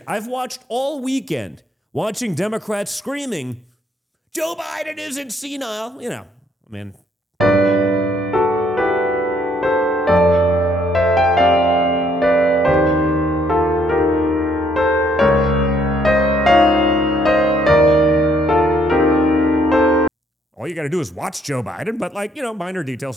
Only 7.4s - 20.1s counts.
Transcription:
7.41 10.06 G2 soft
7.41 8.31 B4 medium
7.41 8.34 D5 medium
8.33 8.76 F#4 soft
8.33 8.79 A4 medium
8.77 10.06 E4 soft
8.77 9.62 G4 soft
8.77 9.66 B4 medium
9.63 10.06 A4 medium
9.63 10.09 C5 medium
10.07 12.64 F2 soft
10.07 10.93 A4 medium
10.07 10.96 D5 medium
10.95 11.17 C5 medium
10.95 11.16 E5 medium
11.17 11.39 E5 medium
11.17 11.40 G5 medium
11.37 12.63 C4 soft
11.37 12.63 G4 soft
11.37 12.20 D5 medium
11.37 12.25 F5 medium
12.22 12.64 B4 medium
12.22 12.66 D5 medium
12.65 15.17 D#2 soft
12.65 13.46 G4 medium
12.65 13.49 C5 medium
13.49 13.90 F4 medium
13.49 13.92 A4 medium
13.89 15.17 D#4 soft
13.89 14.74 G4 soft
13.89 14.77 A#4 medium
14.76 15.18 A4 medium
14.76 15.21 C5 medium
15.19 17.63 C#2 soft
15.19 16.01 A#4 medium
15.19 16.05 C#5 medium
16.05 16.44 C5 medium
16.05 16.46 D#5 medium
16.46 17.65 D#4 soft
16.46 17.65 F4 soft
16.46 17.23 C#5 medium
16.46 17.27 F5 medium
17.25 17.65 C5 medium
17.25 17.67 D#5 medium
17.66 20.08 D#2 medium
17.66 18.47 A#4 medium
17.66 18.50 D5 medium
18.49 18.89 F4 medium
18.49 18.91 A4 medium
18.90 20.08 C4 soft
18.90 20.08 D#4 soft
18.90 19.69 G4 medium
18.90 19.72 A#4 medium
19.72 20.08 A4 medium
19.72 20.08 C5 medium

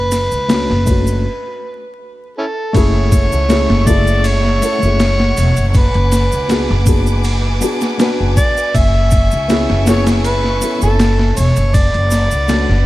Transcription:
0.00 0.27 F#1 medium
0.00 2.00 B4 loud
0.11 snare soft
0.11 ride medium
0.11 shaker medium
0.31 0.65 C#2 medium
0.31 shaker soft
0.48 0.70 A3 medium
0.48 0.71 C#4 medium
0.48 0.72 D4 medium
0.48 0.72 F#4 medium
0.48 snare loud
0.48 ride medium
0.48 shaker soft
0.70 1.25 F#1 medium
0.70 snare soft
0.86 1.24 A3 medium
0.86 1.24 C#4 medium
0.86 1.25 D4 medium
0.86 1.25 F#4 medium
0.86 kick medium
0.86 ride medium
0.86 shaker medium
1.07 shaker soft
2.38 2.46 C#4 medium
2.38 2.45 E4 medium
2.38 2.77 A4 medium
2.73 3.28 F#1 medium
2.73 3.42 A3 loud
2.73 5.71 A3 medium
2.73 3.42 C#4 loud
2.73 3.43 E4 loud
2.73 3.43 G#4 loud
2.73 3.89 C#5 loud
2.73 5.71 E5 medium
2.73 8.70 F#5 medium
2.73 5.71 C#6 medium
2.73 kick loud
2.73 ride medium
2.73 shaker soft
3.12 kick medium
3.12 ride medium
3.12 shaker medium
3.32 3.65 C#2 medium
3.32 shaker medium
3.49 3.82 A3 loud
3.49 3.83 C#4 medium
3.49 3.83 E4 medium
3.49 3.84 G#4 loud
3.49 snare loud
3.49 ride medium
3.49 shaker soft
3.70 4.59 F#1 medium
3.70 snare medium
3.86 4.58 C#3 medium
3.86 4.57 A3 medium
3.86 4.58 E4 medium
3.86 4.59 G#4 loud
3.86 4.27 D5 loud
3.86 kick loud
3.86 ride medium
3.86 shaker medium
4.07 shaker medium
4.24 5.68 C#5 loud
4.24 ride medium
4.24 shaker soft
4.45 snare soft
4.61 4.76 A3 medium
4.61 4.77 C#4 medium
4.61 4.77 E4 medium
4.61 4.78 A4 medium
4.61 ride medium
4.61 shaker medium
4.78 5.71 A3 medium
4.78 5.72 C#4 medium
4.78 shaker soft
4.83 5.34 F#1 medium
4.83 5.73 E4 medium
4.83 5.74 G#4 medium
5.00 snare loud
5.00 ride medium
5.00 shaker soft
5.20 snare medium
5.37 5.55 E1 medium
5.37 ride medium
5.37 shaker medium
5.57 5.90 F#1 medium
5.57 ride soft
5.57 shaker soft
5.69 5.78 C#5 medium
5.74 8.71 B4 medium
5.74 6.88 B4 loud
5.74 11.70 G#5 medium
5.74 8.71 D6 medium
5.74 kick loud
5.74 ride medium
5.74 shaker soft
5.94 6.27 F#1 medium
5.94 ride soft
6.12 snare medium
6.12 ride medium
6.12 shaker medium
6.32 6.65 C#2 medium
6.32 shaker medium
6.48 6.70 B3 medium
6.48 6.71 D4 medium
6.48 6.71 F#4 medium
6.48 6.72 G#4 medium
6.48 snare loud
6.48 ride medium
6.48 shaker soft
6.69 7.59 F#1 medium
6.69 snare soft
6.85 7.57 B3 medium
6.85 7.57 D4 medium
6.85 7.58 F#4 medium
6.85 7.59 G#4 medium
6.85 kick medium
6.85 ride medium
6.85 shaker medium
7.07 shaker medium
7.24 ride medium
7.24 shaker soft
7.60 7.94 B3 medium
7.60 7.95 D4 medium
7.60 7.95 F#4 medium
7.60 7.96 G#4 medium
7.60 ride medium
7.60 shaker loud
7.81 snare medium
7.81 shaker medium
7.98 8.71 B3 medium
7.98 8.72 D4 medium
7.98 8.73 F#4 medium
7.98 8.73 B4 loud
7.98 snare loud
7.98 ride medium
7.98 shaker soft
8.20 8.35 F#1 medium
8.37 8.77 D5 loud
8.37 kick loud
8.37 ride medium
8.37 shaker medium
8.57 shaker medium
8.75 9.28 F#1 medium
8.75 11.72 A3 medium
8.75 11.72 E5 medium
8.75 9.88 E5 loud
8.75 11.72 C#6 medium
8.75 kick loud
8.75 ride medium
8.75 shaker soft
9.11 kick medium
9.11 ride medium
9.11 shaker medium
9.31 9.65 C#2 medium
9.31 shaker soft
9.48 9.82 B3 medium
9.48 9.82 C#4 medium
9.48 9.83 E4 medium
9.48 9.84 G#4 loud
9.48 snare loud
9.48 ride medium
9.48 shaker soft
9.70 10.59 F#1 medium
9.70 snare medium
9.86 10.57 B3 medium
9.86 10.58 C#4 medium
9.86 10.58 E4 medium
9.86 10.59 G#4 loud
9.86 10.05 C#5 loud
9.86 snare loud
9.86 ride medium
9.86 shaker medium
10.07 snare loud
10.07 ride medium
10.07 shaker medium
10.24 10.78 B4 loud
10.24 ride medium
10.24 shaker soft
10.44 snare soft
10.61 10.76 B3 medium
10.61 10.77 C#4 medium
10.61 10.77 E4 medium
10.61 10.78 A4 medium
10.61 ride medium
10.61 shaker loud
10.79 11.71 B3 medium
10.79 11.72 C#4 medium
10.79 shaker medium
10.83 11.34 F#1 medium
10.83 11.73 E4 medium
10.83 11.39 A4 medium
10.83 11.74 A4 medium
10.99 snare loud
10.99 ride medium
10.99 shaker soft
11.19 snare medium
11.37 11.55 E1 medium
11.37 11.77 C#5 loud
11.37 ride medium
11.37 shaker medium
11.56 11.90 F#1 medium
11.56 ride soft
11.56 shaker medium
11.74 12.85 B4 medium
11.74 12.85 D5 loud
11.74 12.85 F#5 medium
11.74 kick loud
11.74 ride medium
11.74 shaker soft
11.94 12.27 F#1 medium
11.94 ride soft
12.11 snare medium
12.11 ride medium
12.11 shaker loud
12.31 12.65 C#2 medium
12.31 shaker medium
12.48 12.70 A3 medium
12.48 12.71 C#4 medium
12.48 12.72 D4 medium
12.48 12.72 F#4 medium
12.48 snare loud
12.48 ride medium
12.48 shaker soft
12.69 12.85 F#1 medium
12.69 snare soft

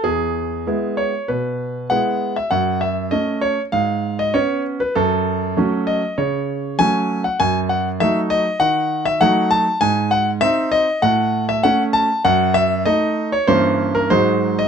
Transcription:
0.04 0.65 E2 soft
0.04 0.97 G#4 medium
0.67 1.11 G#3 soft
0.67 1.12 B3 soft
0.67 1.12 E4 soft
0.97 1.28 C#5 medium
1.28 1.93 B2 soft
1.28 1.86 B4 medium
1.90 2.34 G#3 soft
1.90 2.35 B3 soft
1.90 2.35 E4 soft
1.90 2.36 F#5 medium
2.36 2.52 E5 medium
2.51 3.10 F#2 soft
2.51 2.81 F#5 medium
2.81 3.12 E5 medium
3.11 3.56 A3 soft
3.11 3.56 C#4 soft
3.11 3.39 D#5 medium
3.41 3.60 C#5 medium
3.72 4.33 G#2 soft
3.72 4.19 F5 medium
4.19 4.35 D#5 medium
4.34 4.78 B3 soft
4.34 4.79 C#4 soft
4.34 4.62 C#5 medium
4.80 4.96 B4 medium
4.95 5.55 F#2 medium
4.95 5.87 A4 medium
5.57 6.01 F#3 soft
5.57 6.01 A3 soft
5.57 6.01 C#4 soft
5.87 6.18 D#5 medium
6.18 6.82 C#3 soft
6.18 6.75 C#5 medium
6.79 7.23 F#3 soft
6.79 7.23 A3 soft
6.79 7.23 C#4 soft
6.79 7.21 G#5 medium
7.24 7.40 F#5 medium
7.40 7.99 F#2 medium
7.40 7.58 G#5 medium
7.69 7.88 F#5 medium
8.00 8.44 F#3 soft
8.00 8.44 A3 soft
8.00 8.44 D#4 soft
8.00 8.18 E5 medium
8.30 8.57 D#5 medium
8.60 9.24 D#3 soft
8.60 9.05 F#5 medium
9.05 9.21 E5 medium
9.21 9.64 F#3 soft
9.21 9.65 A3 soft
9.21 9.65 D#4 soft
9.21 9.48 F#5 medium
9.51 9.81 A5 medium
9.81 10.40 G#2 medium
9.81 10.11 G#5 medium
10.11 10.29 F#5 medium
10.41 10.85 C4 soft
10.41 10.85 D#4 soft
10.41 10.68 E5 medium
10.72 11.02 D#5 medium
11.02 11.62 A2 medium
11.02 11.44 F#5 medium
11.49 11.64 E5 medium
11.63 12.08 A3 soft
11.63 12.08 C#4 soft
11.63 11.82 F#5 medium
11.93 12.21 A5 medium
12.25 12.84 F#2 medium
12.25 12.55 F#5 medium
12.54 12.82 E5 medium
12.85 13.30 A3 soft
12.85 13.31 D#4 soft
12.85 13.28 D#5 medium
13.32 13.48 C#5 medium
13.47 14.09 G2 medium
13.47 14.07 E3 soft
13.47 14.07 A#3 soft
13.47 14.07 C#4 soft
13.47 13.94 C5 medium
13.95 14.10 A#4 medium
14.10 14.68 G#2 medium
14.10 14.68 F#3 soft
14.10 14.68 G#3 soft
14.10 14.68 D#4 soft
14.10 14.58 C5 medium
14.59 14.68 D#5 medium

